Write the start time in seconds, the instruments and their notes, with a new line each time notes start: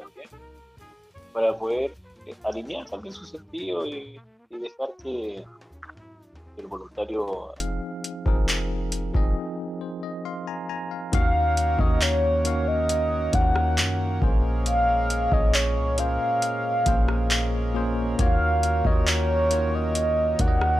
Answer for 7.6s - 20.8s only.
Already playing: 808-style bass F1, tine electric piano F3 C4 D#4 G#4 F5
7.60 closed hi-hat
8.04 closed hi-hat
8.25 808-style bass F1, tine electric piano F3 C4 D#4 G#4 A#4, kick
8.49 clap, closed hi-hat
8.92 closed hi-hat
9.14 808-style bass F1, tine electric piano F3 C4 D#4 G#4 D#5, kick
9.81 tine electric piano C5
10.03 tine electric piano D#5
10.25 tine electric piano F5 C6
10.47 tine electric piano G#5 A#5
10.69 tine electric piano G#5 A#5
10.91 tine electric piano F5
11.12 808-style bass D#2, tine electric piano D#3 A#3 C#4 F#4 F5, harmonium D#3 A#3 C#4 F#4, soft synth lead F5, kick, closed hi-hat
11.57 closed hi-hat
11.78 808-style bass D#2, tine electric piano D#3 A#3 C#4 F#4 C#5, soft synth lead D#5, kick
12.01 soft synth lead C#5, clap, closed hi-hat
12.44 tine electric piano D#3 A#3 C#4 F#4 F5, closed hi-hat
12.68 soft synth lead D#5
12.89 closed hi-hat
13.33 808-style bass D#2, tine electric piano D#3 A#3 C#4 F4 F#5, soft synth lead F#5, kick, closed hi-hat
13.41 tine electric piano F#4
13.56 cross-stick
13.78 808-style bass F#2, clap, closed hi-hat
14.21 808-style bass A#1, tine electric piano A#2 A#3 C#4 G#4 C5, harmonium G#3, kick
14.66 soft synth lead F5, closed hi-hat
15.10 closed hi-hat
15.31 808-style bass A#1, tine electric piano A#2 A#3 C#4 G#4 C#5, soft synth lead D#5, kick
15.54 soft synth lead C#5, clap, closed hi-hat
15.77 808-style bass C2
15.97 tine electric piano A#2 A#3 C#4 G#4 C5, soft synth lead F5, closed hi-hat
16.42 closed hi-hat
16.86 808-style bass A#1, tine electric piano A#2 A#3 C#4 G#4 C5, kick, closed hi-hat
17.08 cross-stick
17.31 clap, closed hi-hat
17.74 tine electric piano A#2 A#3 C#4 G#4 C5
18.18 808-style bass D#2, tine electric piano D#3 A#3 F4 F#4 C#5, harmonium D#3 F#3, soft synth lead F5, kick, closed hi-hat
18.63 closed hi-hat
18.84 808-style bass D#2, tine electric piano D#3 A#3 F4 F#4 C#5, soft synth lead D#5, kick
19.07 soft synth lead C#5, clap, closed hi-hat
19.50 tine electric piano D#3 A#3 F4 F#4 C#5, closed hi-hat
19.75 soft synth lead D#5
19.95 closed hi-hat
20.39 808-style bass D#2, tine electric piano D#3 A#3 D#4 F#4 D5, soft synth lead F#5, kick, closed hi-hat
20.48 tine electric piano D#5
20.61 cross-stick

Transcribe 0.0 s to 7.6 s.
también, para poder eh, alinear también su sentido y, dejar que el voluntario